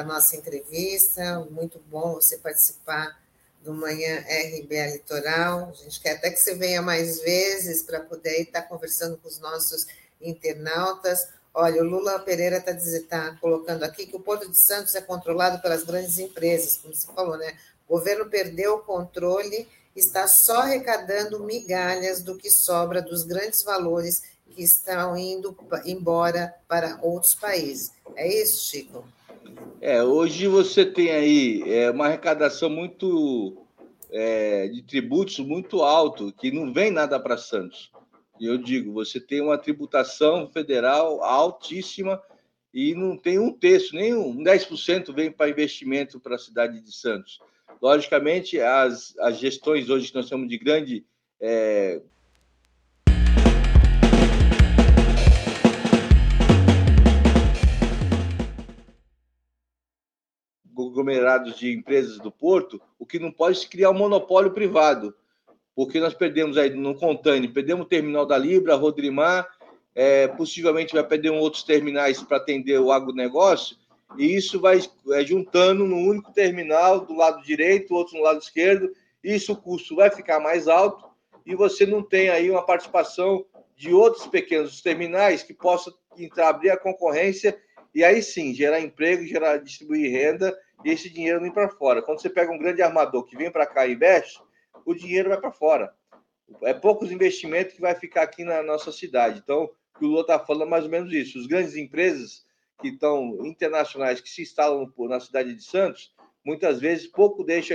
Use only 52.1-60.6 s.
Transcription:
53.07 808-style bass A#1, kick, ride
53.26 ride
53.37 snare
53.45 808-style bass F1, snare, ride
53.64 ride
53.75 kick
53.83 808-style bass F1, ride
54.03 snare, ride
54.13 snare, ride
54.17 snare, ride
54.22 snare, ride
54.32 snare
54.40 808-style bass A#1, ride
54.51 snare
54.59 808-style bass A#1, kick, ride
54.78 snare, ride
54.88 kick
54.97 808-style bass F1, snare, ride
55.08 snare
55.16 open hi-hat
55.27 kick
55.35 ride
55.47 snare
55.55 ride
55.65 snare
55.73 ride
55.85 snare
55.93 snare, ride
56.02 snare
56.11 808-style bass F#1, kick, ride
56.30 ride
56.40 snare
56.49 808-style bass F#2, snare, ride
56.68 snare, ride
56.87 808-style bass C#2, ride
56.98 kick
57.06 snare, ride
57.25 snare, ride
57.35 snare, ride
57.44 808-style bass F#1, snare
57.55 open hi-hat
57.63 808-style bass F1, kick, ride
57.82 snare, ride
57.92 snare
58.01 808-style bass F2, ride
58.12 snare, ride
58.19 snare
58.31 ride
58.39 808-style bass G#1, snare, ride
58.58 808-style bass F1, snare, ride
58.69 snare, ride
58.78 snare, ride
58.87 snare, ride
58.97 ride

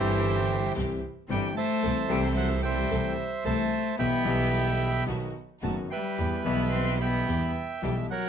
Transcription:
Already playing: double bass G1, grand piano G1 G2 E3 G3 C4 G4, cello E3, string section C4 E4 G4, bandoneon G4 C5 E5
0.76 double bass C2, grand piano C2 C3 E3 G3 C4 G4, string section C4 E4 G4
1.29 double bass G1, grand piano G1 G2 E3 G3 C4 G4, cello G3, string section C4 E4 G4, bandoneon G5
1.55 cello A3, bandoneon C5 E5 A5
1.83 double bass C2, grand piano C2 C3 E3 A3 C4 A4, string section C4 E4 A4
2.08 grand piano C2 C3 E3 A3 C4, double bass C2, cello G3, string section C4 E4 A4, bandoneon G5
2.12 grand piano A4
2.35 cello F#3, bandoneon F#5
2.63 cello G3, bandoneon C5 E5 G5
2.91 double bass C2, grand piano C2 C3 E3 A3 C4 A4, string section C4 E4 A4
3.45 double bass C2, grand piano C2 C3 E3 A3 C4 A4, cello A3, string section C4 E4 A4, bandoneon C5 E5 A5
3.98 grand piano B1 B2 E3 G3 B3 G4, double bass B1, cello B3, string section B3 E4 G4, bandoneon E5 G5 B5
4.23 grand piano B1 B2 E3 G3 B3 G4, double bass B1, string section B3 E4 G4
5.07 grand piano B1 B2 D#3 F#3 B3 F#4, double bass B1, string section B3 D#4 F#4
5.62 grand piano F#1 F#2 D#3 F#3 B3 F#4, double bass F#1, cello A3, string section B3 D#4 F#4, bandoneon A5
5.90 cello G3, bandoneon B4 E5 G5
6.18 double bass E2, grand piano E2 E3 G3 B3 G4, string section B3 E4 G4
6.44 double bass B1, grand piano B1 B2 E3 G3 B3, cello B3, string section B3 E4 G4, bandoneon B5
6.48 grand piano G4
6.72 cello C4, bandoneon C6
7.00 cello B3, bandoneon E5 G5 B5
7.27 double bass E2, grand piano E2 E3 G3 B3 G4, string section B3 E4 G4
7.82 double bass B1, grand piano B1 B2 E3 G3 B3 G4, cello G3, string section B3 E4 G4, bandoneon G5
8.09 cello F#3, bandoneon A#4 C#5 F#5

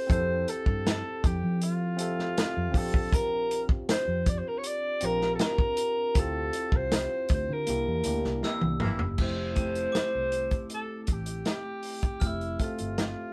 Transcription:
Already playing: tine electric piano C4 E4 G4 A4, alto saxophone C5, glockenspiel G6 C7
0.07 fingered electric bass F2, tine electric piano C4 E4 G4 A4, kick, closed hi-hat
0.12 alto saxophone C5
0.48 alto saxophone A4, closed hi-hat
0.66 fingered electric bass G2, kick
0.86 snare, closed hi-hat
1.24 fingered electric bass F2, alto saxophone G4, kick, closed hi-hat
1.44 fingered electric bass F3
1.61 alto saxophone F4, closed hi-hat
1.97 tine electric piano C4 G4 A4 E5, closed hi-hat
2.19 snare
2.37 snare, closed hi-hat
2.57 fingered electric bass F2
2.72 fingered electric bass A#1, tine electric piano C4 D4 F4 G4, kick, open hi-hat
2.77 alto saxophone A4
2.94 kick
3.13 alto saxophone A#4, kick, closed hi-hat
3.51 closed hi-hat
3.69 kick
3.89 alto saxophone C5, muted fingered electric bass stroke, snare, closed hi-hat
4.08 fingered electric bass F2
4.26 alto saxophone D5, kick, closed hi-hat
4.39 alto saxophone C5
4.48 alto saxophone A#4
4.58 alto saxophone C#5
4.64 alto saxophone D5, closed hi-hat
5.01 fingered electric bass A#1, tine electric piano C4 D4 F4 G4, glockenspiel A#6, closed hi-hat
5.05 alto saxophone A#4
5.21 snare
5.35 alto saxophone A4
5.39 alto saxophone A#4, snare, closed hi-hat
5.58 kick
5.77 closed hi-hat
6.14 fingered electric bass D2, tine electric piano C4 E4 F4 G4, kick, closed hi-hat
6.19 alto saxophone A4
6.53 closed hi-hat
6.72 fingered electric bass C2, kick
6.76 alto saxophone C5
6.92 snare, closed hi-hat
7.29 fingered electric bass D2, kick, closed hi-hat
7.34 alto saxophone C5
7.49 fingered electric bass D3, alto saxophone A#4
7.66 fingered electric bass C2, tine electric piano A#3 D4 E4 G4, closed hi-hat
7.87 fingered electric bass E2
8.04 fingered electric bass D2, tine electric piano A#3 D4 E4 G4, closed hi-hat
8.25 fingered electric bass C2, snare
8.43 horn section C3 E3 A#3 E4, glockenspiel E6, snare
8.61 fingered electric bass C2, high tom
8.80 fingered electric bass G1, horn section C3 E3 A#3 E4, mid tom
8.99 fingered electric bass F#1, floor tom
9.17 fingered electric bass F1, tine electric piano A3 C4 E4 G4, alto saxophone C5, kick, crash
9.55 tine electric piano A3 C4 E4 G4, glockenspiel A5, kick, closed hi-hat
9.75 closed hi-hat
9.92 glockenspiel D6, muted fingered electric bass stroke, snare, closed hi-hat
10.15 fingered electric bass C2
10.32 closed hi-hat
10.51 kick, closed hi-hat
10.70 closed hi-hat
10.74 alto saxophone A4
11.03 alto saxophone A4, closed hi-hat
11.08 fingered electric bass A1, kick
11.12 alto saxophone G4
11.26 closed hi-hat
11.45 snare, closed hi-hat
11.50 alto saxophone G4
11.83 open hi-hat
12.02 kick, closed hi-hat
12.20 fingered electric bass F1, tine electric piano A3 C4 E4 G4, glockenspiel F6, kick, closed hi-hat
12.26 alto saxophone E4
12.41 closed hi-hat
12.58 tine electric piano A3 C4 A4 E5, kick, closed hi-hat
12.64 alto saxophone F4
12.78 fingered electric bass G1, closed hi-hat
12.98 snare, closed hi-hat

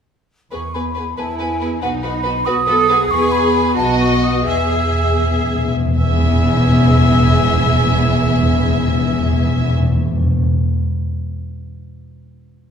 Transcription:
0.52 double bass section E2, viola section B3, violin section G#4 B4, flute C#6
0.74 viola section B3, violin section G#4 B4, flute B5
0.95 viola section B3, violin section G#4 B4
1.18 double bass section E2, viola section B3, cello section E4, violin section G#4 B4, flute A5
1.40 viola section B3, violin section G#4 B4, flute G#5
1.61 viola section B3, violin section G#4 B4
1.82 double bass section B1, timpani B2, viola section B3, cello section D#4, violin section F#4 B4, flute F#5
2.03 viola section B3, violin section F#4 B4, flute B5
2.23 viola section B3, violin section F#4 B4
2.45 double bass section B1, viola section B3, violin section F#4 B4, cello section F#4, flute D#6
2.67 viola section B3, violin section F#4 B4, cello section A4
2.89 viola section B3, violin section F#4 B4, cello section G#4
3.11 double bass section E2, viola section B3, violin section G#4 B4, flute C#6
3.32 flute B5
3.77 double bass section B1, viola section B3, cello section F#4, violin section F#4 D#5, flute A5
4.00 flute C#6
4.24 flute D#6
4.47 timpani E2, double bass section E2, viola section B3, cello section G#4, violin section G#4 E5, flute E6
4.55 timpani E2
4.64 timpani E2
4.72 timpani E2
4.81 timpani E2
4.89 timpani E2
4.98 timpani E2
5.06 timpani E2
5.15 timpani E2
5.24 timpani E2
5.32 timpani E2
5.41 timpani E2
5.49 timpani E2
5.58 timpani E2
5.67 timpani E2
5.77 timpani E2
5.85 timpani E2
5.97 double bass section E1, timpani E2, cello section E2, viola section B3, violin section G#4 E5, flute E6
6.04 timpani E2
6.11 timpani E2
6.17 timpani E2
6.23 timpani E2
6.30 timpani E2
6.36 timpani E2
6.43 timpani E2
6.49 timpani E2
6.56 timpani E2
6.63 timpani E2
6.69 timpani E2
6.75 timpani E2
6.82 timpani E2
6.88 timpani E2
6.94 timpani E2
7.00 timpani E2
7.07 timpani E2
7.13 timpani E2
7.19 timpani E2
7.26 timpani E2
7.32 timpani E2
7.38 timpani E2
7.45 timpani E2
7.51 timpani E2
7.57 timpani E2
7.64 timpani E2
7.70 timpani E2
7.77 timpani E2
7.83 timpani E2
7.89 timpani E2
7.95 timpani E2
8.02 timpani E2
8.08 timpani E2
8.15 timpani E2
8.21 timpani E2
8.28 timpani E2
8.34 timpani E2
8.40 timpani E2
8.47 timpani E2
8.53 timpani E2
8.59 timpani E2
8.66 timpani E2
8.73 timpani E2
8.79 timpani E2
8.85 timpani E2
8.91 timpani E2
8.97 timpani E2
9.04 timpani E2
9.10 timpani E2
9.17 timpani E2
9.23 timpani E2
9.29 timpani E2
9.36 timpani E2
9.42 timpani E2
9.48 timpani E2
9.54 timpani E2
9.61 timpani E2
9.67 timpani E2
9.73 timpani E2
9.79 timpani E2
9.86 timpani E2
9.92 timpani E2
9.99 timpani E2
10.05 timpani E2
10.11 timpani E2
10.17 timpani E2
10.24 timpani E2
10.30 timpani E2
10.37 timpani E2
10.43 timpani E2

